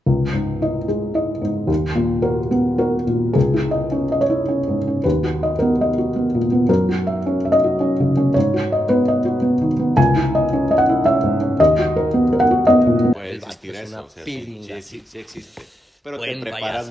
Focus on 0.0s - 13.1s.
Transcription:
\new Staff \with { instrumentName = "Felt piano" } { \time 3/4 \key cis \dorian \tempo 4 = 110 << { r2. | r2. | gis'4. cis''4. | b'4 ais'4. r8 |
ais'4. dis''4. | cis''4 b'4. r8 | gis''4. fis''8 e''4 | dis''4. fis''8 dis''4 | } \\ { cis,8 gis,8 <e' dis''>8 gis8 <e' dis''>8 gis,8 | dis,8 ais,8 <fis' ais'>8 b8 <fis' ais'>8 ais,8 | \tuplet 3/2 { cis,8 e'8 dis''8 cis'8 dis''8 e'8 cis'8 gis,8 cis'8 } | \tuplet 3/2 { dis,8 fis'8 dis''8 b8 dis''8 fis'8 b8 ais,8 b8 } |
\tuplet 3/2 { fis,8 fis'8 e''8 cis'8 e''8 fis'8 cis'8 cis8 cis'8 } | \tuplet 3/2 { gis,8 fis'8 dis''8 b8 dis''8 fis'8 b8 dis8 b8 } | \tuplet 3/2 { cis,8 e'8 dis''8 cis'8 dis''8 e'8 cis'8 gis,8 cis'8 } | \tuplet 3/2 { dis,8 fis'8 ais'8 b8 ais'8 fis'8 b8 ais,8 b8 } | } >> }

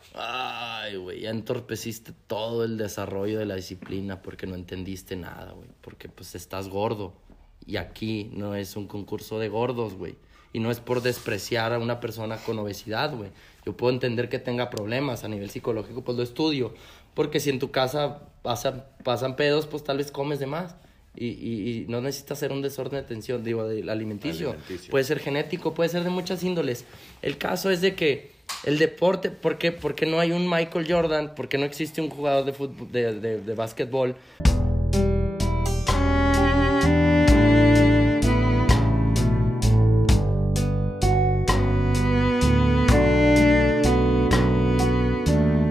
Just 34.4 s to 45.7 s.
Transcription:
<<
  \new Staff \with { instrumentName = "Cello" } { \time 6/8 \key b \minor \tempo 4. = 42 r4. cis'4 d'8~ | d'4 b8 a4 r8 | r4. b4. | d'4 b8 b4 a8 | }
  \new Staff \with { instrumentName = "Steel-string acoustic guitar" } { \clef bass \time 6/8 \key b \minor << { g8 g8 e'16 g'8. g'8 b8 | <d g e'>8 g8 e'2 | r8 b8 fis'2 | <d a d' fis'>8 a8 fis'4 fis'8 d'8 | } \\ { e,4. b,4. | a,4. cis8 b,8 a,8 | g,4. fis,8 g,8 a,8 | b,4. fis,4. | } >> }
  \new Staff \with { instrumentName = "Fretless electric bass" } { \clef bass \time 6/8 \key b \minor e,,4 e,,8 e,,4 e,8 | a,,4 a,,8 a,,4 a,,8 | g,,4 g,,8 g,,4 d,8 | b,,4 b,,8 b,,4 dis,8 | }
  \new DrumStaff \with { instrumentName = "Drums" } \drummode { \time 6/8 <hh bd>8 hh8 hh8 <hh ss>8 hh8 hh8 | <hh bd>8 hh8 hh8 <hh bd ss>8 hh8 hh8 | <hh bd>8 hh8 hh8 <hh ss>8 hh8 hh8 | <hh bd>8 hh8 hh8 <hh bd ss>8 hh8 hh8 | }
>>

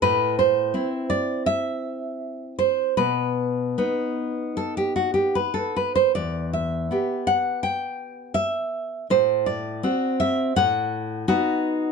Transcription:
\new Staff \with { instrumentName = "Nylon-string guitar" } { \time 4/4 \key e \minor \tempo 4 = 82 << { b'8 c''4 d''8 e''4. c''8 | b'2 a'16 g'16 fis'16 g'16 b'16 a'16 b'16 c''16 | d''8 e''4 fis''8 g''4 e''4 | c''8 d''4 e''8 fis''4 fis'4 | } \\ { a,4 <c' e'>2. | b,4 <b dis'>2. | e,4 <b g'>2. | a,4 <c' fis'>4 a,4 <b dis'>4 | } >> }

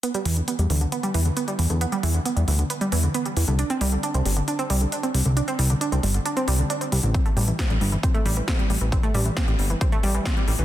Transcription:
<<
  \new Staff \with { instrumentName = "Synth pluck" } { \clef bass \time 4/4 \key e \minor \tempo 4 = 135 b16 g16 e16 d16 b16 g16 e16 d16 b16 g16 e16 d16 b16 g16 e16 d16 | b16 g16 e16 d16 b16 g16 e16 d16 b16 g16 e16 d16 b16 g16 e16 d16 | d'16 c'16 g16 d16 d'16 c'16 g16 d16 d'16 c'16 g16 d16 d'16 c'16 g16 d16 | d'16 c'16 g16 d16 d'16 c'16 g16 d16 d'16 c'16 g16 d16 d'16 c'16 g16 d16 |
c'16 a16 g16 e16 c'16 g16 g16 e16 c'16 a16 g16 e16 c'16 g16 g16 e16 | c'16 a16 g16 e16 c'16 g16 g16 e16 c'16 a16 g16 e16 c'16 g16 g16 e16 | }
  \new Staff \with { instrumentName = "Analog synth bass" } { \clef bass \time 4/4 \key e \minor r8 e,16 r8 e,16 d,16 r8. e,16 r8. e,16 e,16 | r8 e,16 r8 e,16 d,16 r8. e,16 r8. e,16 c,16 | r8 c,16 r8 c,16 g,,16 r8. c,16 r8. c,16 c,16 | r8 c,16 r8 c,16 g,,16 r8. c,16 r8. c,16 a,,16 |
r8 a,,16 r8 a,,16 g,,16 r8. a,,16 r8. a,,16 a,,16 | r8 a,,16 r8 a,,16 g,,16 r8. a,,16 r8. a,,16 b,,16 | }
  \new DrumStaff \with { instrumentName = "Drums" } \drummode { \time 4/4 hh16 hh16 hho16 hh16 hh16 hh16 hho16 hh16 hh16 hh16 hho16 hh16 hh16 hh16 hho16 hh16 | hh16 hh16 hho16 hh16 hh16 hh16 hho16 hh16 hh16 hh16 hho16 hh16 hh16 hh16 hho16 hh16 | hh16 hh16 hho16 hh16 hh16 hh16 hho16 hh16 hh16 hh16 hho16 hh16 hh16 hh16 hho16 hh16 | hh16 hh16 hho16 hh16 hh16 hh16 hho16 hh16 hh16 hh16 hho8 hh16 hh16 hho16 hh16 |
<hh bd>16 hh16 hho16 hh16 <hh bd sn>16 hh16 hho16 hh16 <hh bd>16 hh16 hho16 hh16 <hh bd sn>16 hh16 hho16 hh16 | <hh bd>16 hh16 hho16 hh16 <hh bd sn>16 hh16 hho16 hh16 <hh bd>16 hh16 hho16 hh16 <hh bd sn>16 hh16 hho16 hh16 | }
>>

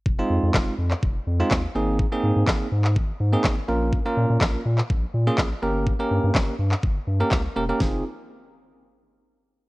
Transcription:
<<
  \new Staff \with { instrumentName = "Tine electric piano" } { \time 4/4 \key f \minor \tempo 4 = 124 r16 <aes c' ees' f'>4~ <aes c' ees' f'>16 r4 r16 <aes c' ees' f'>8 r16 <bes c' ees' aes'>8 | r16 <bes c' ees' aes'>4~ <bes c' ees' aes'>16 r4 r16 <bes c' ees' aes'>8 r16 <bes des' f' bes'>8 | r16 <bes des' f' bes'>4~ <bes des' f' bes'>16 r4 r16 <bes des' f' aes'>8 r16 <bes des' g' bes'>8 | r16 <bes des' g' bes'>4~ <bes des' g' bes'>16 r4 r16 <bes des' g' bes'>8 r16 <bes des' g' bes'>16 <bes des' g' bes'>16 |
<c' ees' f' aes'>8 r2. r8 | }
  \new Staff \with { instrumentName = "Analog synth bass" } { \clef bass \time 4/4 \key f \minor f,,8 f,16 f,16 f,,8 f,8 f,,8 f,8 ees,8 aes,,8~ | aes,,8 aes,16 aes,16 aes,,8 aes,8 aes,,8 aes,8 aes,,8 bes,,8~ | bes,,8 bes,16 bes,16 bes,,8 bes,8 bes,,8 bes,8 bes,,8 g,,8~ | g,,8 g,16 g,16 g,,8 g,8 g,,8 g,8 des,8 e,,8 |
f,,8 r2. r8 | }
  \new DrumStaff \with { instrumentName = "Drums" } \drummode { \time 4/4 bd4 <hc bd sn>8. hc16 bd4 <hc bd sn>4 | bd4 <hc bd sn>8. hc16 bd4 <hc bd sn>4 | bd4 <hc bd sn>8. hc16 bd4 <hc bd sn>4 | bd4 <hc bd sn>8. hc16 bd4 <hc bd sn>4 |
<bd sn>4 r4 r4 r4 | }
>>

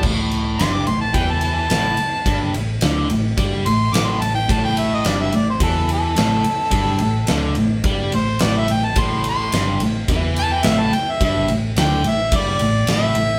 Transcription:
<<
  \new Staff \with { instrumentName = "Harmonica" } { \time 4/4 \key a \minor \tempo 4 = 107 r4 c'''16 d'''16 c'''16 a''16 g''16 a''16 a''4.~ | a''8 r2 c'''8 d'''16 c'''16 a''16 g''16 | a''16 g''16 e''16 dis''16 d''16 e''16 d''16 c''16 a'8 a'4.~ | a'4. r4 c''8 d''16 e''16 g''16 a''16 |
c'''8 c'''4 r4 a''16 g''16 e''16 a''16 g''16 e''16 | e''8 r8 g''8 e''8 d''4 e''4 | }
  \new Staff \with { instrumentName = "Distorted electric guitar" } { \clef bass \time 4/4 \key a \minor a,4 g,8 a,8 e4 a,8 r8 | g,8 a,8 d8 a,8 g8 a,8 a,8 a,8 | a,4 g,8 a,8 e4 a,8 r8 | g,8 a,8 d8 a,8 g8 a,8 a,8 a,8 |
a,4 g,8 a,8 e4 a,8 r8 | g,8 a,8 d8 a,8 g8 a,8 a,8 a,8 | }
  \new Staff \with { instrumentName = "Picked electric bass" } { \clef bass \time 4/4 \key a \minor a,,4 g,,8 a,,8 e,4 a,,8 r8 | g,,8 a,,8 d,8 a,,8 g,8 a,,8 a,,8 a,,8 | a,,4 g,,8 a,,8 e,4 a,,8 r8 | g,,8 a,,8 d,8 a,,8 g,8 a,,8 a,,8 a,,8 |
a,,4 g,,8 a,,8 e,4 a,,8 r8 | g,,8 a,,8 d,8 a,,8 g,8 a,,8 a,,8 a,,8 | }
  \new DrumStaff \with { instrumentName = "Drums" } \drummode { \time 4/4 <cymc bd>8 cymr8 <cymr sn>8 cymr8 <bd cymr>8 cymr8 <cymr sn>8 cymr8 | <bd cymr>8 cymr8 <cymr sn>8 cymr8 <bd cymr>8 cymr8 <cymr sn>8 cymr8 | <bd cymr>8 cymr8 <cymr sn>8 cymr8 <bd cymr>8 cymr8 <cymr sn>8 cymr8 | <bd cymr>8 cymr8 <cymr sn>8 cymr8 <bd cymr>8 cymr8 <cymr sn>8 cymr8 |
<bd cymr>8 cymr8 <cymr sn>8 cymr8 <bd cymr>8 cymr8 <cymr sn>8 cymr8 | <bd cymr>8 cymr8 <cymr sn>8 cymr8 <bd cymr>8 cymr8 <cymr sn>8 cymr8 | }
>>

